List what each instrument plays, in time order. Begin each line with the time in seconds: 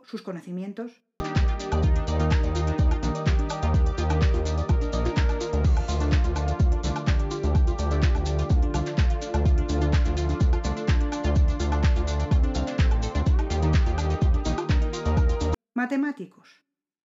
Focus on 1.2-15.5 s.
Already playing: synth stab D#3 A#3 D#4, analog synth lead G4, ambient pad G4 A#4 D#5 A#5, analog synth pad A#4 D#5 G5 D#6
1.24 synth arpeggio sound D4, clap, closed hi-hat, maracas
1.36 analog synth bass D#2, synth arpeggio sound D5, kick, clap, closed hi-hat, maracas
1.48 synth arpeggio sound F4, closed hi-hat
1.60 synth arpeggio sound D4, open hi-hat, maracas
1.72 analog synth bass D#2, synth arpeggio sound D5, closed hi-hat, low woodblock, maracas
1.83 analog synth lead D#4, synth arpeggio sound F4, kick, closed hi-hat, maracas
1.96 synth arpeggio sound D4, closed hi-hat
2.07 analog synth bass D#2, synth arpeggio sound D5, open hi-hat, maracas
2.20 synth stab D#3 A#3 D#4, synth arpeggio sound F4, closed hi-hat, maracas
2.31 synth arpeggio sound D4, kick, clap, closed hi-hat, low woodblock, maracas
2.43 analog synth bass D#2, synth arpeggio sound D5, closed hi-hat, maracas
2.55 synth arpeggio sound F4, open hi-hat, maracas
2.67 synth arpeggio sound D4, closed hi-hat, maracas
2.79 analog synth bass D#2, synth arpeggio sound D5, kick, closed hi-hat, maracas
2.91 synth arpeggio sound F4, closed hi-hat, low woodblock
3.03 analog synth bass A#1, synth stab D#3 A#3 D#4, synth arpeggio sound D4, open hi-hat, maracas
3.15 synth arpeggio sound D5, closed hi-hat, maracas
3.26 analog synth bass D#2, synth arpeggio sound F4, analog synth lead G4, kick, clap, closed hi-hat, maracas
3.39 synth arpeggio sound D4, closed hi-hat
3.50 synth arpeggio sound D5, open hi-hat, low woodblock, maracas
3.62 analog synth bass D#2, synth arpeggio sound F4, closed hi-hat, maracas
3.74 synth arpeggio sound D4, kick, closed hi-hat, maracas
3.86 synth arpeggio sound D5, closed hi-hat
3.98 analog synth bass D#2, synth arpeggio sound F4, open hi-hat, maracas
4.10 synth stab D#3 A#3 D#4, synth arpeggio sound D4, closed hi-hat, low woodblock, maracas
4.22 synth arpeggio sound D5, kick, clap, closed hi-hat, maracas
4.34 analog synth bass D#2, synth arpeggio sound F4, open hi-hat, maracas
4.45 synth arpeggio sound D4, open hi-hat, maracas
4.58 synth arpeggio sound D5, closed hi-hat, maracas
4.69 analog synth bass A#1, synth arpeggio sound F4, analog synth lead A#4, kick, closed hi-hat, swell, low woodblock, maracas
4.81 synth arpeggio sound D4, closed hi-hat, maracas
4.93 analog synth bass A#1, synth stab D#3 A#3 D#4, synth arpeggio sound D5, open hi-hat, maracas
5.05 synth arpeggio sound F4, clap, closed hi-hat, maracas
5.16 analog synth bass D#2, synth arpeggio sound D4, kick, clap, closed hi-hat, maracas
5.29 synth arpeggio sound D5, closed hi-hat, low woodblock, maracas
5.41 synth arpeggio sound F4, open hi-hat, maracas
5.53 analog synth bass D2, synth arpeggio sound D4, closed hi-hat, maracas
5.64 synth arpeggio sound D4, analog synth lead F4, ambient pad F4, analog synth pad A4 D5 F5 D6, kick, closed hi-hat, crash, maracas
5.77 synth arpeggio sound D4, closed hi-hat, low woodblock
5.84 synth arpeggio sound F4, ambient pad A4, open hi-hat
5.88 analog synth bass D2, maracas
5.96 ambient pad D5
6.00 synth stab D3 A3 D4, synth arpeggio sound D4, closed hi-hat, maracas
6.12 synth arpeggio sound D4, kick, clap, closed hi-hat, maracas
6.24 analog synth bass D2, synth arpeggio sound F4, closed hi-hat, maracas
6.31 ambient pad A5
6.36 synth arpeggio sound D4, open hi-hat, low woodblock, maracas
6.48 synth arpeggio sound D4, closed hi-hat, maracas
6.60 analog synth bass D2, synth arpeggio sound F4, kick, closed hi-hat, maracas
6.72 synth arpeggio sound D4, closed hi-hat
6.83 analog synth bass C2, synth stab D3 A3 D4, synth arpeggio sound D4, open hi-hat, maracas
6.96 synth arpeggio sound F4, closed hi-hat, low woodblock, maracas
7.07 analog synth bass D2, synth arpeggio sound D4, analog synth lead G4, kick, clap, closed hi-hat, maracas
7.20 synth arpeggio sound D4, closed hi-hat
7.31 synth arpeggio sound F4, open hi-hat, maracas
7.43 analog synth bass D2, synth arpeggio sound D4, closed hi-hat, maracas
7.55 synth arpeggio sound D4, kick, closed hi-hat, low woodblock, maracas
7.67 synth arpeggio sound F4, closed hi-hat, maracas
7.79 analog synth bass D2, synth arpeggio sound D4, open hi-hat, maracas
7.91 synth stab D3 A3 D4, synth arpeggio sound D4, closed hi-hat, maracas
8.03 synth arpeggio sound F4, kick, clap, closed hi-hat, maracas
8.15 analog synth bass D2, synth arpeggio sound D4, open hi-hat, low woodblock, maracas
8.26 synth arpeggio sound D4, open hi-hat, maracas
8.39 synth arpeggio sound F4, closed hi-hat, maracas
8.50 analog synth bass D2, synth arpeggio sound D4, analog synth lead F4, kick, closed hi-hat, maracas
8.63 synth arpeggio sound D4, closed hi-hat
8.74 analog synth bass C2, synth stab D3 A3 D4, synth arpeggio sound F4, open hi-hat, low woodblock, maracas
8.86 synth arpeggio sound D4, clap, closed hi-hat, maracas
8.98 analog synth bass D2, synth arpeggio sound D4, kick, clap, closed hi-hat, maracas
9.10 synth arpeggio sound F4, closed hi-hat
9.22 synth arpeggio sound D4, open hi-hat, maracas
9.34 analog synth bass D2, synth arpeggio sound D4, closed hi-hat, low woodblock, maracas
9.45 analog synth lead F4, synth arpeggio sound F4, analog synth pad C6, kick, closed hi-hat, maracas
9.58 synth arpeggio sound D4, closed hi-hat
9.69 analog synth bass D2, synth arpeggio sound D4, open hi-hat, maracas
9.81 synth stab D3 A3 D4, synth arpeggio sound F4, closed hi-hat, maracas
9.93 synth arpeggio sound D4, kick, clap, closed hi-hat, low woodblock, maracas
10.05 analog synth bass D2, synth arpeggio sound D4, closed hi-hat, maracas
10.17 synth arpeggio sound F4, open hi-hat, maracas
10.29 synth arpeggio sound D4, closed hi-hat, maracas
10.40 analog synth bass D2, synth arpeggio sound D4, kick, closed hi-hat, maracas
10.53 synth arpeggio sound F4, closed hi-hat, low woodblock
10.64 analog synth bass C2, synth stab D3 A3 D4, synth arpeggio sound D4, open hi-hat, maracas
10.77 synth arpeggio sound D4, closed hi-hat, maracas
10.88 analog synth bass D2, analog synth lead D4, synth arpeggio sound F4, kick, clap, closed hi-hat, maracas
11.01 synth arpeggio sound D4, closed hi-hat
11.12 synth arpeggio sound D4, open hi-hat, low woodblock, maracas
11.24 analog synth bass D2, synth arpeggio sound F4, closed hi-hat, maracas
11.36 synth arpeggio sound D4, kick, closed hi-hat, maracas
11.48 synth arpeggio sound D4, closed hi-hat, maracas
11.60 analog synth bass D2, synth arpeggio sound F4, open hi-hat, maracas
11.72 synth stab D3 A3 D4, synth arpeggio sound D4, closed hi-hat, low woodblock, maracas
11.84 synth arpeggio sound D4, kick, clap, closed hi-hat, maracas
11.96 analog synth bass D2, synth arpeggio sound F4, open hi-hat, maracas
12.07 synth arpeggio sound D4, open hi-hat, maracas
12.20 synth arpeggio sound D4, closed hi-hat, maracas
12.31 analog synth bass D2, analog synth lead C4, synth arpeggio sound F4, kick, closed hi-hat, low woodblock, maracas
12.44 synth arpeggio sound D4, closed hi-hat
12.55 analog synth bass C2, synth stab D3 A3 D4, synth arpeggio sound F5, open hi-hat, maracas
12.67 synth arpeggio sound D4, clap, closed hi-hat, maracas
12.79 analog synth bass A1, synth arpeggio sound A3, kick, clap, closed hi-hat, maracas
12.91 synth arpeggio sound A4, closed hi-hat, low woodblock
13.02 synth arpeggio sound A4, open hi-hat, maracas
13.15 analog synth bass D2, synth arpeggio sound D4, closed hi-hat, maracas
13.26 synth arpeggio sound D4, analog synth lead G4, ambient pad G4, analog synth pad A#4 D#5 G5 D#6, kick, closed hi-hat, maracas
13.39 synth arpeggio sound D#4, closed hi-hat, low woodblock
13.44 ambient pad A#4
13.50 analog synth bass D#2, synth arpeggio sound F4, open hi-hat, maracas
13.62 synth stab D#3 A#3 D#4, synth arpeggio sound D4, closed hi-hat, maracas
13.73 synth arpeggio sound D#4, kick, clap, closed hi-hat, maracas
13.78 ambient pad D#5 A#5
13.86 analog synth bass D#2, synth arpeggio sound F4, closed hi-hat, maracas
13.98 synth arpeggio sound D4, open hi-hat, low woodblock, maracas
14.10 synth arpeggio sound D#4, closed hi-hat, maracas
14.21 analog synth bass D#2, synth arpeggio sound F4, kick, closed hi-hat, maracas
14.34 synth arpeggio sound D4, closed hi-hat
14.45 analog synth bass A#1, synth stab D#3 A#3 D#4, synth arpeggio sound D#4, open hi-hat, maracas
14.58 synth arpeggio sound F4, closed hi-hat, low woodblock, maracas
14.69 analog synth bass D#2, synth arpeggio sound D4, analog synth lead A#4, kick, clap, closed hi-hat, maracas
14.82 synth arpeggio sound D#4, closed hi-hat
14.93 synth arpeggio sound F4, open hi-hat, maracas
15.05 analog synth bass D#2, synth arpeggio sound D4, closed hi-hat, maracas
15.17 synth arpeggio sound D#4, kick, closed hi-hat, low woodblock, maracas
15.29 synth arpeggio sound F4, closed hi-hat, maracas
15.41 analog synth bass D#2, synth arpeggio sound D4, open hi-hat, maracas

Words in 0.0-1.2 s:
sus conocimientos